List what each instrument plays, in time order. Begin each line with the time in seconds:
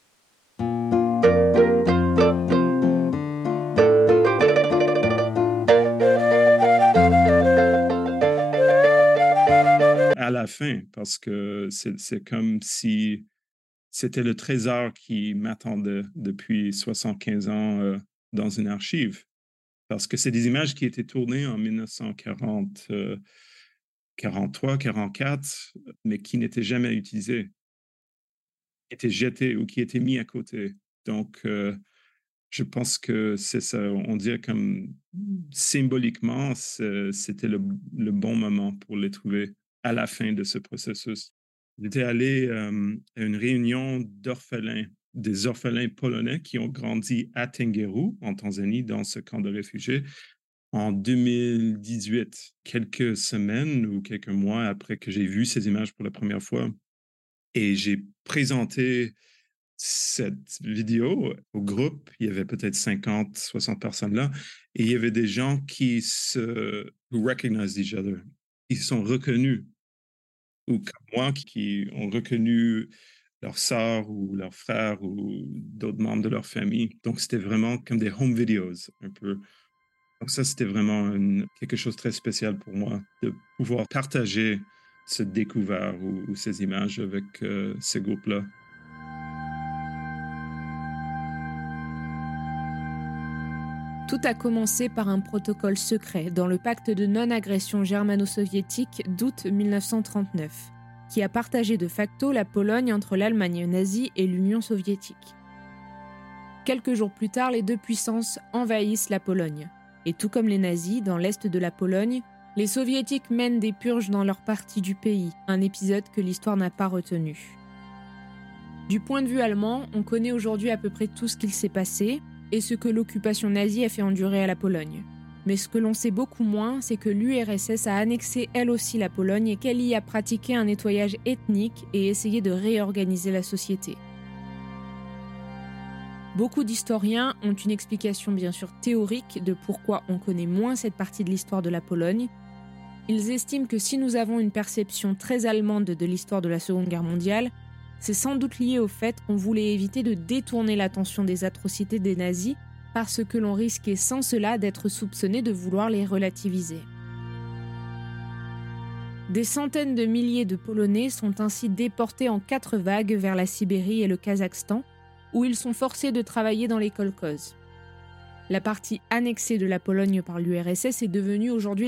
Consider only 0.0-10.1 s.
0.59 nylon-string guitar A#2
0.91 nylon-string guitar A#3 D4 F4
1.22 nylon-string guitar F2, charango A#4 D5
1.54 nylon-string guitar A#3 D4 F4, charango G4 A#4
1.85 nylon-string guitar F2, charango F4 C5
2.16 nylon-string guitar F3 A3 C4, charango A4
2.20 charango D5
2.48 nylon-string guitar C3, charango F4 C5
2.82 nylon-string guitar F3 A3 C4
3.13 nylon-string guitar D3
3.45 nylon-string guitar A3 D4 F4
3.76 nylon-string guitar A2, charango A4 D5
4.07 nylon-string guitar A3 D4 F4, charango F4 A4
4.25 charango G4 C5
4.39 nylon-string guitar D3, charango A4 D5
4.48 charango D5
4.56 charango D5
4.64 charango D5
4.70 nylon-string guitar A3 D4 F4, charango D5
4.80 charango D5
4.88 charango D5
4.95 charango D5
5.03 nylon-string guitar A2, charango D5
5.10 charango D5
5.18 charango D5
5.35 nylon-string guitar A3 D4 F4
5.68 nylon-string guitar A#2, charango A#4 D5 F5
5.84 charango D5 F5
6.00 charango A#4 D5 F5, quena C5
6.15 charango D5 F5, quena D5
6.31 charango A#4 D5 F5
6.47 charango D5 F5
6.60 charango A#4 D5 F5, quena G5
6.65 quena F5
6.78 charango D5 F5, quena G5
6.94 nylon-string guitar F2, charango A4 C5 F5, quena F5
7.10 charango C5 F5, quena F5
7.25 charango A4 C5 F5, quena D5
7.41 charango C5 F5, quena C5
7.57 charango A4 C5 F5
7.73 charango C5 F5
7.90 charango A4 C5 F5
8.06 charango C5 F5
8.21 nylon-string guitar D3, charango A4 D5 F5
8.38 charango D5 F5
8.53 charango A4 D5 F5
8.58 quena C5
8.69 charango D5 F5, quena D5
8.84 charango A4 D5 F5
8.99 charango D5 F5
9.15 charango A4 D5 F5, quena F5
9.31 charango D5 F5
9.35 quena G5
9.46 nylon-string guitar D3, charango A4 D5 F5, quena F5
9.62 charango D5 F5, quena F5
9.79 charango A4 D5 F5, quena D5
9.95 quena C5, charango D5 F5
10.10 charango A4 D5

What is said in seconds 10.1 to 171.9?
à la fin parce que c'est comme si c'était le trésor qui m'attendait depuis 75 ans euh, dans une archive. Parce que c'est des images qui étaient tournées en 1940, 43, 44, mais qui n'étaient jamais utilisées, qui étaient jetées ou qui étaient mis à côté. Donc, euh, je pense que c'est ça. On dirait comme symboliquement, c'était le, bon moment pour les trouver à la fin de ce processus. J'étais allé euh, à une réunion d'orphelins, des orphelins polonais qui ont grandi à Tengeru, en Tanzanie, dans ce camp de réfugiés, en 2018, quelques semaines ou quelques mois après que j'ai vu ces images pour la première fois. Et j'ai présenté cette vidéo au groupe, il y avait peut-être 50, 60 personnes là, et il y avait des gens qui se recognize each other. Ils sont reconnus, ou comme moi, qui ont reconnu leur sœur ou leur frère ou d'autres membres de leur famille. Donc, c'était vraiment comme des home videos, un peu. Donc, ça, c'était vraiment quelque chose de très spécial pour moi, de pouvoir partager ce découvert ou, ces images avec euh, ce groupe-là. Tout a commencé par un protocole secret dans le pacte de non-agression germano-soviétique d'août 1939, qui a partagé de facto la Pologne entre l'Allemagne nazie et l'Union soviétique. Quelques jours plus tard, les deux puissances envahissent la Pologne. Et tout comme les nazis, dans l'est de la Pologne, les soviétiques mènent des purges dans leur partie du pays, un épisode que l'histoire n'a pas retenu. Du point de vue allemand, on connaît aujourd'hui à peu près tout ce qu'il s'est passé, et ce que l'occupation nazie a fait endurer à la Pologne. Mais ce que l'on sait beaucoup moins, c'est que l'URSS a annexé elle aussi la Pologne et qu'elle y a pratiqué un nettoyage ethnique et essayé de réorganiser la société. Beaucoup d'historiens ont une explication bien sûr théorique de pourquoi on connaît moins cette partie de l'histoire de la Pologne. Ils estiment que si nous avons une perception très allemande de l'histoire de la Seconde Guerre mondiale, c'est sans doute lié au fait qu'on voulait éviter de détourner l'attention des atrocités des nazis parce que l'on risquait sans cela d'être soupçonné de vouloir les relativiser. Des centaines de milliers de Polonais sont ainsi déportés en quatre vagues vers la Sibérie et le Kazakhstan, où ils sont forcés de travailler dans les kolkhozes. La partie annexée de la Pologne par l'URSS est devenue aujourd'hui